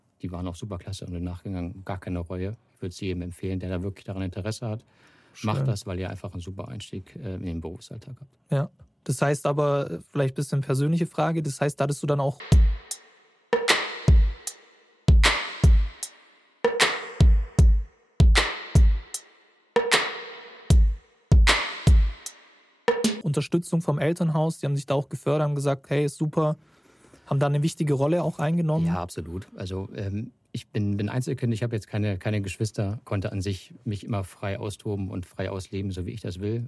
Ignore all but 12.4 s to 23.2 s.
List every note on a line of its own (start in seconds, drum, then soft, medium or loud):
12.52 kick medium
12.52 closed hi-hat medium
12.91 closed hi-hat medium
13.53 cross-stick medium
13.69 clap loud
13.69 closed hi-hat medium
14.08 kick loud
14.47 closed hi-hat medium
15.08 kick medium
15.25 clap loud
15.25 closed hi-hat medium
15.64 kick loud
15.64 closed hi-hat medium
16.03 closed hi-hat medium
16.65 cross-stick medium
16.81 clap loud
16.81 closed hi-hat medium
17.21 kick loud
17.59 kick loud
17.59 closed hi-hat medium
18.20 kick medium
18.36 clap loud
18.36 closed hi-hat medium
18.75 kick medium
18.75 closed hi-hat medium
19.14 closed hi-hat medium
19.76 cross-stick medium
19.93 clap loud
19.93 closed hi-hat medium
20.70 kick loud
20.70 closed hi-hat medium
21.32 kick medium
21.48 clap loud
21.48 closed hi-hat medium
21.87 kick loud
21.87 closed hi-hat medium
22.26 closed hi-hat medium
22.88 cross-stick loud
23.04 snare medium
23.04 closed hi-hat medium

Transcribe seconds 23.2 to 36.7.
Unterstützung vom Elternhaus, die haben sich da auch gefördert, haben gesagt, hey, super, haben da eine wichtige Rolle auch eingenommen? Ja, absolut. Also ähm, ich bin, bin Einzelkind, ich habe jetzt keine, keine Geschwister, konnte an sich mich immer frei austoben und frei ausleben, so wie ich das will.